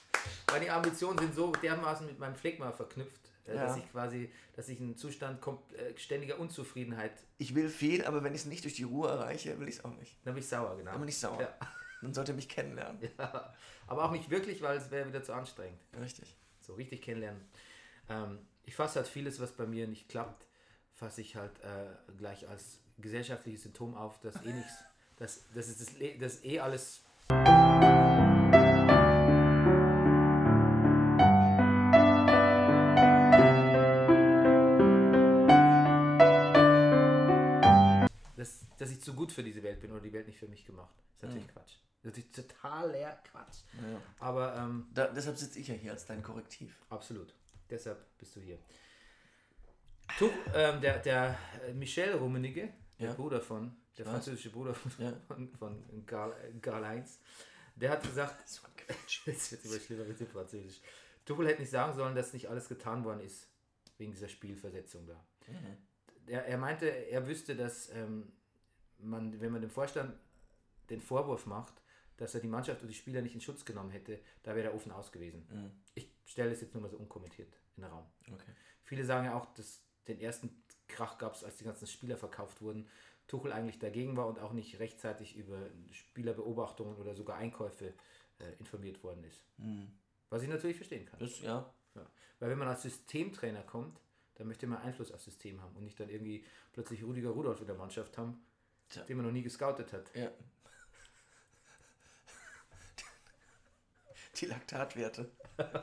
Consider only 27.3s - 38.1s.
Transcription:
grand piano
Already playing: C2 C3 C5
27.46 E3 G5
27.82 C3 F#5
28.18 G2
28.53 C3 E5
28.89 D2 D5
29.28 D3
29.66 F#3
30.05 D3
30.45 A2
30.84 D3
31.19 G2 F#5
31.59 B3
31.93 D4 E5
32.28 D5
32.33 B3
32.68 D3
32.97 F#5
33.02 B3
33.32 E5
33.38 C3
33.74 C4
34.08 E4
34.45 C4
34.79 G3
35.13 C4
35.48 D3 F#5
35.85 D4
36.20 B4 E5
36.55 D3 D5
36.92 C4
37.28 F#4
37.63 G2 G5
38.02 B3

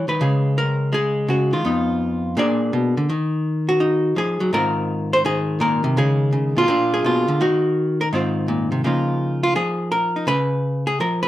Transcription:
hollow-body jazz guitar
Already playing: G3 E4
0.08 D#3 B4
0.21 C#3 G#3 G#4
0.58 A#4
0.93 G#3 G#4
1.28 C#3 F#4
1.53 D#3 F4
1.65 F2 B3 D#4
2.37 A#2 A#3 D4 G#4 D5
2.73 B2
2.97 D3
3.10 D#3
3.69 F#4
3.80 D#4
4.16 F3 G#4
4.40 F#3
4.53 G#2 D#3 C4 F4 A#4
5.13 C5
5.25 D#3 G#4
5.60 A#2 A#4
5.84 C3
5.97 C#3 G#3 G#4
6.33 C#3
6.57 B2 F4
6.68 A#2 A#3 D4
6.94 G#4
7.04 B2 F4
7.28 D3
7.41 D#3 D#4 F#4
8.01 A#4
8.13 G#2 D#3 C4 F4 C5
8.48 A#2
8.72 C3
8.84 C#3 F3 A#3 D#4 F4
9.43 F4
9.55 F3 G#4
9.92 A#4
10.16 D#4
10.27 C#3 B4
10.87 G#4
11.00 F3 A#4
11.23 B4

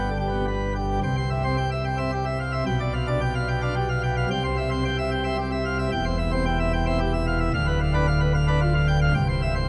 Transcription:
pipe organ
Already playing: G1 G2 G5
0.11 D3
0.20 G4
0.29 B3
0.48 B4
0.76 G4
1.03 C2 C3 G5
1.17 C5
1.30 E5
1.44 C4 C5
1.57 G5
1.71 E5
1.85 G5
1.98 C4 E5
2.12 G4
2.26 E5
2.40 F5
2.52 E5
2.66 B1 B2 G5
2.80 D5
2.94 F5
3.07 D4 D5
3.21 G5
3.35 F5
3.48 G5
3.62 D4 F5
3.76 G4
3.89 F5
4.03 G5
4.17 F5
4.30 C2 C3 G5
4.44 C5
4.57 E5
4.71 C4 C5
4.85 G5
4.98 E5
5.11 G5
5.24 C4 E5
5.38 G4
5.52 E5
5.65 F5
5.79 E5
5.92 E1 E2 G5
6.05 C5
6.19 E5
6.32 C4 C5
6.46 G5
6.60 E5
6.73 G5
6.87 C4 E5
7.00 G4
7.14 E5
7.27 F5
7.40 E5
7.54 D1 D2 F5
7.67 B4
7.80 F5
7.94 D4 B4
8.07 F5
8.20 B4
8.34 F5
8.48 D4 B4
8.61 F4
8.74 F5
8.88 G5
9.01 F5
9.14 C1 C2 G5
9.29 C5
9.42 E5
9.55 C5

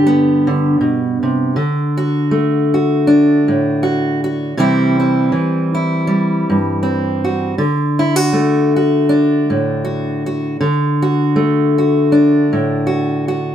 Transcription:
steel-string acoustic guitar
Already playing: G2 D3 D4 G4
0.07 B3
0.47 D3
0.81 B2
1.23 C3
1.56 D3
1.97 F#4
2.31 A3
2.74 F#4
3.07 D4
3.48 A2
3.83 F#4
4.24 F#4
4.57 C3 E3 G3 C4 E4
5.00 C4
5.32 E3
5.75 E4
6.07 G3
6.50 G2
6.83 C4
7.24 F#4
7.58 D3
7.99 E4
8.16 F#4
8.33 A3
8.76 F#4
9.09 D4
9.50 A2
9.85 F#4
10.26 F#4
10.61 D3
11.02 F#4
11.36 A3
11.78 F#4
12.12 D4
12.53 A2
12.87 F#4
13.28 F#4

